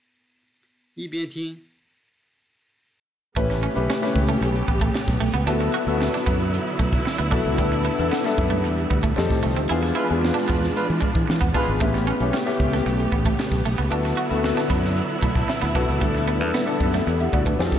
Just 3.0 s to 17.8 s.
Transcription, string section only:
3.37 5.46 C#3 medium
3.37 5.46 A3 medium
3.37 9.13 B3 medium
3.37 5.46 G4 medium
5.47 9.13 D3 medium
5.47 7.56 F#3 medium
5.47 9.13 E4 medium
7.59 9.68 G3 medium
9.16 9.69 D#3 medium
9.16 11.77 F3 medium
9.16 9.69 A3 medium
9.70 11.78 E3 medium
9.70 11.78 G#3 medium
9.70 11.79 D4 medium
11.81 13.90 C#3 medium
11.81 13.89 A3 medium
11.81 17.56 B3 medium
11.81 13.90 G4 medium
13.91 16.00 D3 medium
13.91 16.00 F#3 medium
13.91 17.56 E4 medium
16.03 17.58 D3 medium
16.03 17.79 G3 medium
17.59 17.79 D#3 medium
17.59 17.79 A3 medium
17.59 17.79 F4 medium

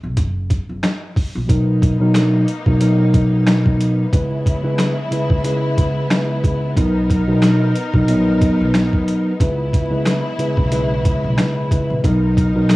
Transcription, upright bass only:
0.03 0.15 B1 medium
0.17 0.59 F#1 loud
0.69 0.81 F#1 medium
1.35 1.47 A#1 medium
6.77 7.30 B1 loud
7.94 8.47 A#1 medium
8.61 8.87 B1 medium
9.40 9.94 C#2 loud
10.58 11.11 B1 medium
11.24 11.36 B1 medium
11.90 12.02 A#1 medium
12.04 12.57 B1 loud

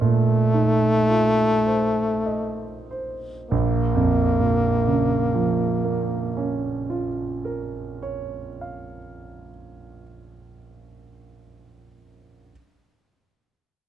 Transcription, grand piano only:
0.00 3.47 A#2 medium
0.00 1.66 C5 medium
0.00 2.26 D#5 medium
0.54 1.43 D#4 medium
1.09 2.01 F4 medium
1.66 2.64 C5 medium
2.26 3.28 D#5 medium
2.91 3.52 C5 medium
3.51 6.64 A#1 medium
3.95 7.08 F2 medium
4.40 7.53 A#2 medium
4.87 8.00 C#3 medium
5.35 8.48 F3 medium
5.85 8.98 A#3 medium
6.37 9.50 C#4 medium
6.90 10.03 F4 medium
7.45 10.58 A#4 medium
8.02 11.16 C#5 medium
8.61 11.68 F5 soft

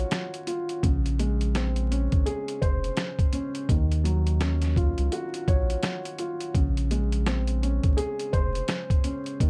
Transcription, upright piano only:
0.00 0.12 D#3 medium
0.00 0.47 F#3 medium
0.00 0.83 C#4 medium
0.00 0.45 F4 medium
0.00 0.83 F#4 loud
0.00 0.83 C#5 medium
0.47 0.83 F4 medium
0.83 2.97 C#3 medium
1.19 3.33 G#3 medium
1.56 3.69 C4 medium
1.91 3.31 C#4 medium
2.26 3.69 G#4 loud
2.62 3.69 C5 medium
3.33 3.69 C#4 medium
3.69 5.83 D#3 medium
4.04 6.18 F#3 medium
4.41 6.55 C#4 medium
4.76 6.17 F4 medium
5.12 6.55 F#4 loud
5.48 6.55 C#5 medium
6.19 6.54 F4 medium
6.54 8.69 C#3 medium
6.91 9.05 G#3 medium
7.27 9.41 C4 medium
7.62 9.02 C#4 medium
7.97 9.40 G#4 loud
8.33 9.40 C5 medium
9.04 9.40 C#4 medium
9.41 9.50 D#3 medium

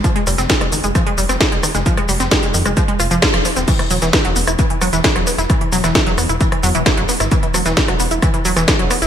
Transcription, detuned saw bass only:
0.27 0.35 F1 medium
0.38 0.47 F1 medium
0.61 0.69 F1 medium
0.73 0.81 F1 loud
0.84 0.92 F1 medium
1.18 1.26 F1 medium
1.29 1.38 F1 medium
1.52 1.60 F1 medium
1.75 1.83 F1 medium
2.09 2.17 F1 medium
2.20 2.28 F1 medium
2.43 2.51 F1 medium
2.54 2.63 F2 medium
2.66 2.74 F1 medium
3.00 3.08 F1 loud
3.11 3.19 F1 medium
3.34 3.42 D#1 medium
3.57 3.65 D#1 medium
3.91 3.99 E1 medium
4.02 4.10 E1 medium
4.25 4.33 E1 medium
4.36 4.44 E1 loud
4.48 4.56 E1 medium
4.82 4.90 E1 medium
4.93 5.01 E1 medium
5.16 5.24 E1 medium
5.38 5.47 E1 medium
5.73 5.81 E1 loud
5.84 5.92 E1 medium
6.07 6.15 E1 medium
6.18 6.26 E2 medium
6.29 6.38 E1 medium
6.63 6.72 E2 medium
6.75 6.83 E1 medium
6.98 7.06 G1 medium
7.20 7.29 G1 medium
7.54 7.63 E1 loud
7.66 7.74 E1 medium
7.89 7.97 E1 medium
8.00 8.08 E1 medium
8.11 8.19 E1 medium
8.45 8.54 E1 medium
8.57 8.65 E1 medium
8.79 8.88 E1 medium
9.02 9.07 E1 medium

